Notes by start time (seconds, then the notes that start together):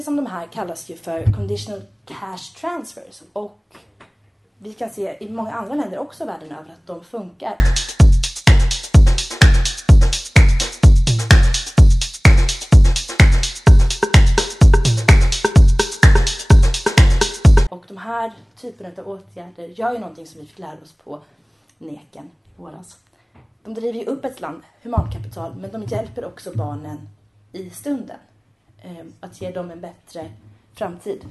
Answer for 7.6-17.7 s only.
7.65 snare, shaker
7.76 open hi-hat, tambourine, shaker
7.88 closed hi-hat, shaker
8.00 kick, tambourine, shaker
8.12 shaker
8.23 open hi-hat, tambourine, shaker
8.36 shaker
8.47 finger snap, kick, snare, tambourine, shaker
8.60 snare, shaker
8.71 open hi-hat, tambourine, shaker
8.83 closed hi-hat, shaker
8.94 kick, tambourine, shaker
9.06 snare, shaker
9.18 open hi-hat, tambourine, shaker
9.30 snare, shaker
9.41 finger snap, kick, snare, tambourine, shaker
9.53 snare, shaker
9.65 open hi-hat, tambourine, shaker
9.78 shaker
9.89 kick, tambourine, shaker
10.01 snare, shaker
10.13 open hi-hat, tambourine, shaker
10.25 shaker
10.36 finger snap, kick, snare, tambourine, shaker
10.48 closed hi-hat, shaker
10.60 snare, open hi-hat, tambourine, shaker
10.72 shaker
10.83 kick, tambourine, shaker
10.96 shaker
11.07 mid tom, open hi-hat, tambourine, shaker
11.18 snare, shaker
11.31 finger snap, kick, snare, tambourine, shaker
11.43 snare, shaker
11.54 open hi-hat, tambourine, shaker
11.66 closed hi-hat, shaker
11.78 kick, tambourine, shaker
11.90 shaker
12.01 open hi-hat, tambourine, shaker
12.14 shaker
12.25 finger snap, kick, snare, tambourine, shaker
12.37 snare, shaker
12.49 open hi-hat, tambourine, shaker
12.61 closed hi-hat, shaker
12.72 kick, tambourine, shaker
12.84 snare, shaker
12.96 open hi-hat, tambourine, shaker
13.08 snare, shaker
13.19 finger snap, kick, snare, tambourine, shaker
13.32 snare, shaker
13.43 open hi-hat, tambourine, shaker
13.56 shaker
13.67 kick, cross-stick, tambourine, shaker
13.79 snare, shaker
13.90 open hi-hat, tambourine, shaker
14.03 cross-stick, shaker
14.14 finger snap, kick, snare, tambourine, shaker
14.26 closed hi-hat, shaker
14.37 cross-stick, snare, open hi-hat, tambourine, shaker
14.50 shaker
14.61 kick, tambourine, shaker
14.74 cross-stick, shaker
14.85 mid tom, open hi-hat, tambourine, shaker
14.97 snare, shaker
15.08 finger snap, kick, cross-stick, snare, tambourine, shaker
15.21 snare, shaker
15.32 open hi-hat, tambourine, shaker
15.45 cross-stick, closed hi-hat, shaker
15.56 kick, tambourine, shaker
15.68 shaker
15.79 cross-stick, open hi-hat, tambourine, shaker
15.92 shaker
16.03 finger snap, kick, snare, tambourine, shaker
16.15 cross-stick, snare, shaker
16.27 open hi-hat, tambourine, shaker
16.39 closed hi-hat, shaker
16.50 kick, cross-stick, tambourine, shaker
16.63 snare, shaker
16.74 open hi-hat, tambourine, shaker
16.86 cross-stick, snare, shaker
16.97 finger snap, kick, snare, tambourine, shaker
17.10 snare, shaker
17.21 cross-stick, open hi-hat, tambourine, shaker
17.34 shaker
17.45 kick, tambourine, shaker
17.57 cross-stick, snare, shaker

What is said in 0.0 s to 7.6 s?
som de här kallas ju för conditional cash transfers och vi kan se i många andra länder också världen över att de funkar